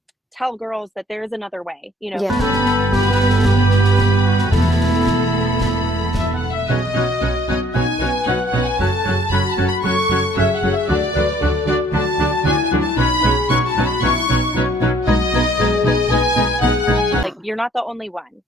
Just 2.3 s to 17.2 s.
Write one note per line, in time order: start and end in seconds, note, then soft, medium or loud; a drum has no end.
2.30 2.40 B3 soft
2.30 4.50 B3 medium
2.30 2.40 B4 medium
2.30 2.43 B4 medium
2.30 2.42 A5 medium
2.30 4.48 B5 medium
2.39 4.48 G1 soft
2.39 4.48 G2 soft
2.39 4.49 G3 medium
2.39 2.89 B3 soft
2.39 2.66 C#4 soft
2.39 2.92 A4 medium
2.39 2.95 A4 medium
2.39 2.89 B4 soft
2.39 4.51 G5 soft
2.39 2.89 B5 soft
2.39 concert bass drum medium
2.39 snare medium
2.53 snare soft
2.66 4.49 B3 soft
2.66 snare soft
2.93 3.44 B3 soft
2.93 3.10 G4 medium
2.93 3.12 G4 medium
2.93 3.44 B4 soft
2.93 3.44 B5 soft
2.93 concert bass drum medium
2.93 snare soft
3.10 3.30 B4 soft
3.10 3.19 B4 medium
3.28 3.47 A4 soft
3.28 3.45 A4 medium
3.45 4.50 B3 soft
3.45 4.25 G4 medium
3.45 4.24 G4 medium
3.45 4.50 B4 soft
3.45 4.50 B5 soft
3.45 concert bass drum medium
3.45 snare medium
3.71 snare soft
3.85 snare soft
3.99 concert bass drum medium
3.99 snare medium
4.25 4.37 F#4 soft
4.25 4.52 F#4 soft
4.39 snare soft
4.51 6.45 E1 soft
4.51 6.45 E2 soft
4.51 5.30 E2 medium
4.51 6.38 A3 soft
4.51 6.42 A3 soft
4.51 6.38 B3 soft
4.51 6.45 B3 soft
4.51 6.12 E4 medium
4.51 6.39 E4 soft
4.51 6.49 A4 soft
4.51 6.38 A5 soft
4.51 6.12 B5 soft
4.51 6.39 B5 soft
4.51 concert bass drum medium
4.51 snare soft
5.07 concert bass drum soft
5.07 snare medium
5.61 concert bass drum medium
5.61 snare medium
6.14 6.32 E5 medium
6.14 6.33 E5 soft
6.14 concert bass drum medium
6.14 snare soft
6.34 6.42 F#5 soft
6.34 6.52 F#5 soft
6.52 6.60 E5 soft
6.52 6.70 E5 soft
6.68 6.77 B1 soft
6.68 6.77 B2 soft
6.68 6.77 C#4 soft
6.68 6.77 D#4 soft
6.68 6.76 F#4 soft
6.68 6.82 F#4 soft
6.68 6.81 G#4 medium
6.68 6.77 B4 soft
6.68 6.81 C#5 soft
6.68 7.48 D#5 medium
6.68 7.47 D#5 medium
6.68 6.74 F#6 soft
6.94 7.03 B1 soft
6.94 7.03 B2 soft
6.94 7.03 C#4 soft
6.94 7.03 D#4 soft
6.94 7.73 F#4 soft
6.94 7.04 F#4 soft
6.94 7.09 F#4 soft
6.94 7.04 B4 soft
6.94 7.08 C#5 soft
6.94 7.02 F#6 soft
7.21 7.30 B1 soft
7.21 7.30 B2 soft
7.21 7.29 C#4 soft
7.21 7.30 D#4 soft
7.21 7.30 F#4 soft
7.21 7.35 F#4 soft
7.21 7.29 B4 soft
7.21 7.34 C#5 soft
7.21 7.28 F#6 soft
7.48 7.57 B1 soft
7.48 7.57 B2 soft
7.48 7.56 C#4 soft
7.48 7.57 D#4 soft
7.48 7.56 F#4 soft
7.48 7.60 F#4 soft
7.48 7.56 B4 soft
7.48 7.61 C#5 soft
7.48 7.74 D#5 soft
7.48 7.58 D#5 soft
7.48 7.54 F#6 soft
7.74 7.84 B1 soft
7.74 7.84 B2 soft
7.74 7.83 C#4 soft
7.74 8.01 D#4 soft
7.74 7.83 D#4 soft
7.74 7.82 F#4 soft
7.74 7.87 F#4 soft
7.74 7.82 B4 soft
7.74 7.87 C#5 soft
7.74 8.28 G#5 medium
7.74 8.27 G#5 medium
7.74 7.80 F#6 soft
8.00 8.08 B1 soft
8.00 8.10 B2 soft
8.00 8.09 C#4 soft
8.00 8.08 D#4 soft
8.00 8.12 F#4 soft
8.00 8.10 F#4 soft
8.00 8.80 B4 medium
8.00 8.10 B4 soft
8.00 8.13 C#5 soft
8.00 8.07 F#6 soft
8.26 8.34 B1 soft
8.26 8.35 B2 soft
8.26 8.34 C#4 soft
8.26 8.34 D#4 soft
8.26 8.39 F#4 soft
8.26 8.37 F#4 soft
8.26 8.37 B4 soft
8.26 8.39 C#5 soft
8.26 8.45 F#5 medium
8.26 8.45 F#5 soft
8.26 8.33 F#6 soft
8.46 8.63 F#5 soft
8.46 8.63 F#5 medium
8.52 8.62 B1 soft
8.52 8.61 B2 soft
8.52 8.62 C#4 soft
8.52 8.61 D#4 soft
8.52 8.66 F#4 soft
8.52 8.64 C#5 soft
8.52 8.60 F#6 soft
8.56 8.64 F#4 soft
8.56 8.64 B4 soft
8.63 8.81 G#5 medium
8.79 8.88 F#1 soft
8.79 8.87 F#2 soft
8.79 8.88 F#3 soft
8.79 8.88 C#4 soft
8.79 8.92 F#4 soft
8.79 8.90 F#4 soft
8.79 9.06 A4 soft
8.79 8.90 A4 soft
8.79 8.91 C#5 soft
8.79 9.31 A5 medium
8.79 9.32 A5 medium
8.79 8.87 F#6 soft
9.04 9.14 F#1 soft
9.04 9.14 F#2 soft
9.04 9.14 F#3 soft
9.04 9.14 C#4 soft
9.04 9.16 F#4 soft
9.04 9.32 G#4 soft
9.04 9.16 A4 soft
9.04 9.16 C#5 soft
9.04 9.12 F#6 soft
9.09 9.20 F#4 soft
9.31 9.39 F#1 soft
9.31 9.39 F#2 soft
9.31 9.41 F#3 soft
9.31 9.40 C#4 soft
9.31 9.40 F#4 soft
9.31 9.44 F#4 soft
9.31 9.84 F#4 soft
9.31 9.41 A4 soft
9.31 9.43 C#5 soft
9.31 9.50 B5 medium
9.31 9.50 B5 soft
9.31 9.38 F#6 soft
9.50 9.68 A5 soft
9.50 9.68 A5 medium
9.58 9.66 F#1 soft
9.58 9.66 F#2 soft
9.58 9.66 F#3 soft
9.58 9.66 C#4 soft
9.58 9.71 F#4 soft
9.58 9.68 F#4 soft
9.58 9.67 A4 soft
9.58 9.70 C#5 soft
9.58 9.64 F#6 soft
9.68 9.85 B5 soft
9.68 9.75 B5 medium
9.83 9.92 F#1 soft
9.83 9.92 F#2 soft
9.83 9.92 F#3 soft
9.83 9.93 C#4 soft
9.83 9.96 F#4 soft
9.83 9.92 F#4 soft
9.83 10.37 A4 medium
9.83 9.92 A4 soft
9.83 9.98 C#5 soft
9.83 10.35 C#6 medium
9.83 10.22 C#6 medium
9.83 9.91 F#6 soft
10.10 10.19 F#1 soft
10.10 10.18 F#2 soft
10.10 10.18 F#3 soft
10.10 10.19 C#4 soft
10.10 10.19 F#4 soft
10.10 10.23 F#4 soft
10.10 10.18 A4 soft
10.10 10.23 C#5 soft
10.10 10.17 F#6 soft
10.36 10.46 F#1 soft
10.36 10.45 F#2 soft
10.36 10.44 F#3 soft
10.36 10.44 C#4 soft
10.36 10.46 F#4 soft
10.36 10.51 F#4 soft
10.36 10.90 G#4 soft
10.36 10.46 A4 soft
10.36 10.50 C#5 soft
10.36 10.54 E5 medium
10.36 10.45 E5 medium
10.36 10.43 F#6 soft
10.55 10.73 F#5 medium
10.55 10.72 F#5 soft
10.63 10.71 F#1 soft
10.63 10.71 F#2 soft
10.63 10.72 F#3 soft
10.63 10.72 C#4 soft
10.63 10.76 F#4 soft
10.63 10.73 F#4 soft
10.63 10.72 A4 soft
10.63 10.76 C#5 soft
10.63 10.69 F#6 soft
10.72 10.90 E5 medium
10.72 10.90 E5 soft
10.88 10.98 D2 soft
10.88 10.97 D3 soft
10.88 10.98 F#3 soft
10.88 10.97 D4 soft
10.88 11.15 F#4 soft
10.88 11.01 F#4 soft
10.88 10.98 F#4 soft
10.88 10.99 A4 soft
10.88 11.01 D5 soft
10.88 11.66 D5 medium
10.88 11.67 D5 soft
10.88 10.95 F#6 soft
11.14 11.24 D2 soft
11.14 11.23 D3 soft
11.14 11.24 F#3 soft
11.14 11.24 D4 soft
11.14 11.28 F#4 soft
11.14 11.24 F#4 soft
11.14 11.25 A4 soft
11.14 11.40 B4 medium
11.14 11.28 D5 soft
11.14 11.21 F#6 soft
11.39 11.50 D2 soft
11.39 11.49 D3 soft
11.39 11.50 F#3 soft
11.39 11.49 D4 soft
11.39 11.52 F#4 soft
11.39 11.67 A4 soft
11.39 11.51 A4 soft
11.39 11.54 D5 soft
11.39 11.48 F#6 soft
11.44 11.52 F#4 soft
11.65 11.76 D2 soft
11.65 11.75 D3 soft
11.65 11.76 F#3 soft
11.65 11.76 D4 soft
11.65 11.78 F#4 soft
11.65 12.45 F#4 medium
11.65 11.77 F#4 soft
11.65 11.77 A4 soft
11.65 11.75 D5 medium
11.65 11.80 D5 medium
11.65 11.80 D5 soft
11.65 11.74 F#6 soft
11.93 12.02 D2 soft
11.93 12.01 D3 medium
11.93 12.01 F#3 soft
11.93 12.01 D4 soft
11.93 12.05 F#4 soft
11.93 12.04 F#4 soft
11.93 12.03 A4 soft
11.93 12.05 D5 soft
11.93 12.45 A5 medium
11.93 12.00 F#6 soft
12.18 12.27 D2 soft
12.18 12.27 D3 soft
12.18 12.27 F#3 soft
12.18 12.28 D4 soft
12.18 12.30 F#4 soft
12.18 12.29 F#4 soft
12.18 12.28 A4 soft
12.18 12.32 D5 soft
12.18 12.26 F#6 soft
12.45 12.54 D2 medium
12.45 12.53 D3 medium
12.45 12.54 F#3 soft
12.45 12.54 D4 soft
12.45 12.97 E4 medium
12.45 12.57 F#4 soft
12.45 12.54 F#4 soft
12.45 12.54 A4 soft
12.45 12.58 D5 soft
12.45 12.63 G#5 medium
12.45 12.51 F#6 soft
12.64 12.81 G#5 soft
12.64 12.71 G#5 medium
12.71 12.81 D2 soft
12.71 12.79 D3 medium
12.71 12.81 F#3 soft
12.71 12.81 D4 soft
12.71 12.83 F#4 soft
12.71 12.80 F#4 soft
12.71 12.79 A4 soft
12.71 12.84 D5 soft
12.71 12.77 F#6 soft
12.81 12.98 A5 medium
12.95 13.06 B1 medium
12.95 13.06 B2 medium
12.95 13.07 F#3 soft
12.95 13.07 C#4 soft
12.95 13.08 D#4 medium
12.95 13.05 D#4 soft
12.95 13.24 D#4 medium
12.95 13.05 B4 soft
12.95 13.10 C#5 soft
12.95 13.50 B5 medium
12.95 13.04 F#6 soft
13.22 13.32 B1 medium
13.22 13.32 B2 medium
13.22 13.33 F#3 soft
13.22 13.34 C#4 soft
13.22 13.30 D#4 soft
13.22 13.36 D#4 soft
13.22 13.50 G#4 medium
13.22 13.30 B4 soft
13.22 13.36 C#5 soft
13.22 13.29 F#6 soft
13.48 13.59 B1 medium
13.48 13.58 B2 medium
13.48 13.58 F#3 soft
13.48 13.59 C#4 soft
13.48 13.61 D#4 soft
13.48 13.58 D#4 soft
13.48 14.03 F#4 medium
13.48 13.58 B4 soft
13.48 13.63 C#5 soft
13.48 13.57 C#6 medium
13.48 13.68 C#6 medium
13.48 13.56 F#6 soft
13.67 13.84 A5 medium
13.67 13.85 A5 medium
13.77 13.85 B1 medium
13.77 13.85 B2 medium
13.77 13.85 F#3 soft
13.77 13.86 C#4 soft
13.77 13.89 D#4 soft
13.77 13.86 D#4 soft
13.77 13.86 B4 soft
13.77 13.89 C#5 soft
13.77 13.83 F#6 soft
13.85 14.03 B5 medium
14.02 14.11 B1 medium
14.02 14.10 B2 medium
14.02 14.11 F#3 medium
14.02 14.11 C#4 soft
14.02 14.14 D#4 soft
14.02 14.12 D#4 soft
14.02 14.29 E4 medium
14.02 14.12 B4 medium
14.02 14.15 C#5 medium
14.02 14.55 C#6 medium
14.02 14.56 C#6 medium
14.02 14.09 F#6 soft
14.27 14.38 B1 medium
14.27 14.37 B2 medium
14.27 14.39 F#3 soft
14.27 14.54 D#4 medium
14.27 14.40 D#4 soft
14.27 14.38 D#4 soft
14.27 14.41 C#5 medium
14.27 14.36 F#6 soft
14.31 14.39 C#4 soft
14.31 14.39 B4 medium
14.52 14.63 B1 medium
14.52 14.62 B2 medium
14.52 14.65 D#4 soft
14.52 15.41 F#4 medium
14.52 14.62 F#6 medium
14.56 14.64 F#3 medium
14.56 14.65 C#4 medium
14.56 14.65 D#4 soft
14.56 14.65 B4 soft
14.56 14.68 C#5 soft
14.80 14.89 B1 medium
14.80 14.88 B2 medium
14.80 14.90 F#3 medium
14.80 14.90 C#4 medium
14.80 14.88 D#4 soft
14.80 14.92 D#4 soft
14.80 14.89 B4 soft
14.80 14.93 C#5 soft
14.80 14.88 F#6 soft
15.06 15.16 B1 medium
15.06 15.14 B2 medium
15.06 15.16 G#3 medium
15.06 15.16 B3 soft
15.06 15.18 D#4 medium
15.06 15.15 D#4 soft
15.06 15.16 B4 soft
15.06 15.80 D#5 medium
15.06 15.19 D#5 medium
15.06 15.81 D#5 medium
15.06 15.13 G#6 medium
15.33 15.42 B1 medium
15.33 15.41 B2 medium
15.33 15.43 G#3 medium
15.33 15.43 B3 medium
15.33 15.46 D#4 medium
15.33 15.42 D#4 medium
15.33 15.42 B4 medium
15.33 15.45 D#5 soft
15.33 15.41 G#6 soft
15.58 15.67 B1 medium
15.58 15.67 B2 medium
15.58 15.69 G#3 medium
15.58 15.69 B3 soft
15.58 15.71 D#4 soft
15.58 15.68 D#4 medium
15.58 16.09 G#4 medium
15.58 15.68 B4 soft
15.58 15.71 D#5 medium
15.58 15.67 G#6 medium
15.84 15.92 B1 medium
15.84 15.93 B2 medium
15.84 15.95 G#3 medium
15.84 15.94 B3 medium
15.84 15.97 D#4 soft
15.84 15.94 D#4 soft
15.84 15.94 B4 soft
15.84 16.10 D#5 medium
15.84 15.97 D#5 soft
15.84 15.97 D#5 medium
15.84 15.93 G#6 medium
16.10 16.18 B1 medium
16.10 16.18 B2 medium
16.10 16.20 G#3 soft
16.10 16.20 B3 medium
16.10 16.22 D#4 medium
16.10 16.19 D#4 medium
16.10 16.62 B4 medium
16.10 16.19 B4 medium
16.10 16.22 D#5 medium
16.10 16.61 G#5 medium
16.10 16.63 G#5 medium
16.10 16.17 G#6 medium
16.36 16.44 B1 medium
16.36 16.44 B2 medium
16.36 16.45 G#3 soft
16.36 16.44 B3 soft
16.36 16.48 D#4 soft
16.36 16.47 D#4 medium
16.36 16.47 B4 medium
16.36 16.48 D#5 medium
16.36 16.44 G#6 medium
16.61 16.71 B1 medium
16.61 16.70 B2 medium
16.61 16.71 G#3 medium
16.61 16.71 B3 medium
16.61 16.73 D#4 medium
16.61 17.12 G#4 medium
16.61 16.73 D#5 soft
16.61 16.79 F#5 medium
16.61 16.69 G#6 soft
16.66 16.74 D#4 medium
16.66 16.74 B4 soft
16.80 16.96 F#5 medium
16.80 16.97 F#5 medium
16.87 16.96 B1 medium
16.87 16.96 B2 medium
16.87 16.95 G#3 medium
16.87 16.96 B3 medium
16.87 17.00 D#4 medium
16.87 16.98 D#4 medium
16.87 16.98 B4 medium
16.87 16.99 D#5 medium
16.87 16.94 G#6 medium
16.97 17.14 G#5 medium
16.97 17.05 G#5 medium
17.12 17.23 B1 medium
17.12 17.23 B2 medium
17.12 17.20 F#3 medium
17.12 17.20 C#4 medium
17.12 17.23 D#4 medium
17.12 17.23 B4 medium
17.12 17.23 C#5 medium
17.12 17.23 F#5 medium
17.12 17.20 F#6 medium
17.16 17.23 D#4 soft
17.16 17.23 F#4 medium